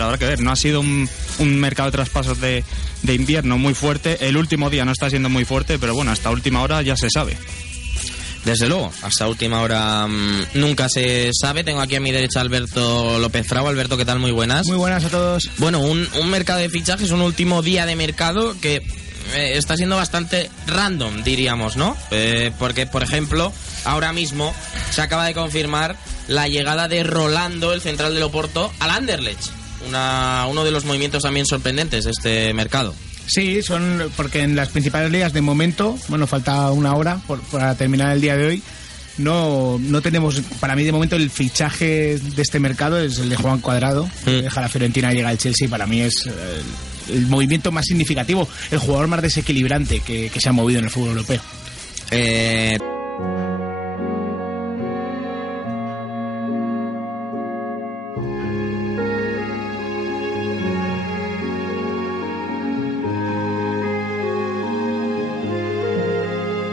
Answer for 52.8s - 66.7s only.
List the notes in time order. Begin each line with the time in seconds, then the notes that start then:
Already playing: C#2 B3 C#4 G#4 B4
52.80 C#5 G#5
53.18 F#2 F3 A#4 C#5 F#5
53.58 F#3 A#4 C#5 F#5
53.97 G#3 A#3 C#4 F#4 A#4 C#5 F#5
54.37 A#3 A#4 C#5 F#5
54.77 C#3 A#3 C4 F#4 A#4 C#5 F#5
55.21 A#4 C#5 F#5
55.63 A#2 A#3 G#4 C#5 F5
56.05 G#4 C#5 F5
56.47 G#3 C#4 F4 G#4 C#5 F5
56.90 G#4 C#5 F5
57.32 G#3 C#4 F4 G#4 C#5 F5
57.75 G#4 C#5 F5
58.16 C#2 G#3 F4 G#4 C#5 G#5
58.42 G#2
58.71 G#3
58.98 A#3 C#4 A#4
59.25 F4
59.38 G#4
59.53 G#4
59.79 G#3 F4
60.07 C#4
60.34 G#2
60.59 F#2 F#3 F#4 A#4
60.88 C#3
61.02 G#4
61.14 G#3
61.41 A#3 C#4 F#4
61.69 A#4
61.95 G#4
62.22 D#4 A#4
62.49 C#4
62.64 C#4
62.77 C#3
63.02 G#2 G#3 C4 D#4 G#4 C5 G#5
63.30 D#3
63.57 G#3
63.83 G#3 C4 G#4
64.09 G#4
64.23 F#4
64.36 C4
64.63 A#3 D#4 G#4
64.90 C4
65.17 D#3
65.43 G#2 G#3 F4 F5
65.69 G#3
65.83 A#4
65.96 F3
66.23 C4 G#4
66.50 G#4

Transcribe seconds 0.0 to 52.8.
habrá que ver, no ha sido un, un mercado de traspasos de, de invierno muy fuerte. El último día no está siendo muy fuerte, pero bueno, hasta última hora ya se sabe. Desde luego, hasta última hora mm, nunca se sabe. Tengo aquí a mi derecha Alberto López Frau. Alberto, ¿qué tal? Muy buenas. Muy buenas a todos. Bueno, un, un mercado de fichajes, un último día de mercado que eh, está siendo bastante random, diríamos, ¿no? Eh, porque, por ejemplo, ahora mismo se acaba de confirmar la llegada de Rolando, el central del Oporto, al Anderlecht. Una, uno de los movimientos también sorprendentes de este mercado. Sí, son porque en las principales ligas de momento, bueno, falta una hora por- para terminar el día de hoy. No, no tenemos, para mí de momento el fichaje de este mercado es el de Juan Cuadrado, que deja la Fiorentina y llega al Chelsea, para mí es eh, el, movimiento más significativo, el jugador más desequilibrante que, que se ha movido en el fútbol europeo. Eh,